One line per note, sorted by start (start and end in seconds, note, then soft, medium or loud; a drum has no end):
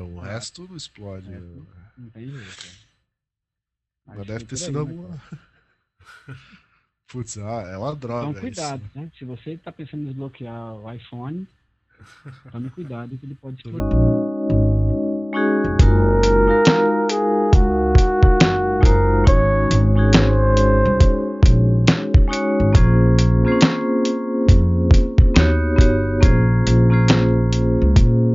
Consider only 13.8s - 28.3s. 13.80 15.33 G#3 medium
13.80 15.34 C#4 medium
13.80 15.35 D#4 medium
13.80 15.36 F#4 medium
13.80 15.81 C#5 loud
13.80 14.45 D#5 medium
13.91 14.04 A#1 medium
14.50 14.89 G#1 medium
15.33 15.73 G#3 medium
15.33 15.73 C#4 medium
15.33 15.74 D#4 medium
15.33 15.74 F#4 medium
15.33 15.75 G#4 medium
15.64 15.78 F1 medium
15.79 16.47 F#1 loud
15.79 16.37 G#3 medium
15.79 16.38 D#4 medium
15.79 16.38 F4 medium
15.79 16.39 F#4 medium
15.79 17.12 A#4 loud
15.79 16.39 A#4 medium
15.79 kick loud
15.79 closed hi-hat medium
16.23 closed hi-hat medium
16.47 17.91 G#3 medium
16.47 17.91 D#4 medium
16.47 17.92 F#4 medium
16.47 17.92 A#4 medium
16.47 17.92 F5 medium
16.65 snare loud
16.65 closed hi-hat medium
17.09 17.56 G#4 medium
17.09 closed hi-hat medium
17.53 17.93 C#2 medium
17.53 18.86 F#4 medium
17.53 kick loud
17.53 closed hi-hat medium
17.95 kick medium
17.95 closed hi-hat medium
18.23 kick medium
18.40 18.80 F#1 medium
18.40 snare loud
18.40 closed hi-hat medium
18.81 19.28 F#1 medium
18.81 19.21 G#3 medium
18.81 19.21 D#4 medium
18.81 19.22 F4 medium
18.81 19.22 F#4 medium
18.81 19.22 C5 medium
18.81 kick medium
18.85 19.27 A#4 medium
18.85 closed hi-hat medium
19.24 19.67 G#1 loud
19.24 19.84 G#3 medium
19.24 19.84 C#4 medium
19.24 19.85 D#4 medium
19.24 19.85 F#4 medium
19.24 19.85 C#5 medium
19.24 19.88 C#5 loud
19.24 kick loud
19.24 closed hi-hat medium
19.71 20.81 G#1 medium
19.71 closed hi-hat medium
19.96 21.39 G#3 medium
19.96 21.39 C#4 medium
19.96 21.40 D#4 medium
19.96 21.40 F#4 medium
19.96 21.41 G#4 medium
20.13 21.41 C5 loud
20.13 snare loud
20.13 closed hi-hat medium
20.57 closed hi-hat medium
20.85 20.99 C2 medium
21.00 kick medium
21.00 closed hi-hat medium
21.43 21.83 A#1 medium
21.43 kick medium
21.43 closed hi-hat medium
21.87 snare medium
21.87 closed hi-hat medium
22.14 kick medium
22.28 22.68 G#3 medium
22.28 22.69 C#4 medium
22.28 22.69 D#4 medium
22.28 22.69 F#4 medium
22.28 22.70 C#5 medium
22.33 closed hi-hat medium
22.60 22.74 G#1 medium
22.73 23.42 A#1 loud
22.73 23.32 A#3 medium
22.73 23.33 C#4 medium
22.73 23.33 F4 medium
22.73 23.33 G#4 medium
22.73 23.34 C5 loud
22.73 kick loud
22.73 closed hi-hat medium
23.19 closed hi-hat medium
23.45 24.87 A#3 medium
23.45 23.50 C4 medium
23.45 24.88 F4 medium
23.45 24.89 G#4 medium
23.45 24.89 C5 loud
23.52 24.91 C#4 medium
23.61 snare loud
23.61 closed hi-hat medium
24.05 closed hi-hat medium
24.49 24.88 F2 medium
24.49 kick medium
24.49 closed hi-hat medium
24.91 kick medium
24.91 closed hi-hat medium
25.18 kick medium
25.34 25.75 D#2 medium
25.34 25.74 B3 medium
25.34 25.74 D#4 medium
25.34 25.75 F#4 medium
25.34 25.75 G4 medium
25.34 25.75 C#5 medium
25.34 snare medium
25.34 closed hi-hat medium
25.76 26.19 G1 medium
25.76 26.16 B3 medium
25.76 26.17 D#4 medium
25.76 26.17 F#4 medium
25.76 26.18 G4 medium
25.76 26.18 C#5 medium
25.76 kick medium
25.81 closed hi-hat medium
26.21 26.62 A#1 loud
26.21 26.80 A#3 medium
26.21 26.80 C#4 medium
26.21 26.81 F4 medium
26.21 26.81 G#4 medium
26.21 26.82 C5 medium
26.21 kick loud
26.21 closed hi-hat medium
26.67 27.77 A#1 medium
26.67 closed hi-hat medium
26.90 28.34 A#3 medium
26.90 28.34 C#4 medium
26.90 28.34 F4 medium
26.90 28.34 G#4 medium
26.90 28.34 C5 medium
27.08 snare loud
27.08 closed hi-hat medium
27.53 closed hi-hat medium
27.82 27.95 C#2 medium
27.96 28.34 A#2 medium
27.96 kick medium
27.96 closed hi-hat medium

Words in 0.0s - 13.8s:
O é. resto não explode. É, né? Não tem jeito. Mas deve ter sido alguma. Né, Putz, ah, é uma droga. Então, cuidado, isso. né? Se você está pensando em desbloquear o iPhone, tome cuidado que ele pode explodir.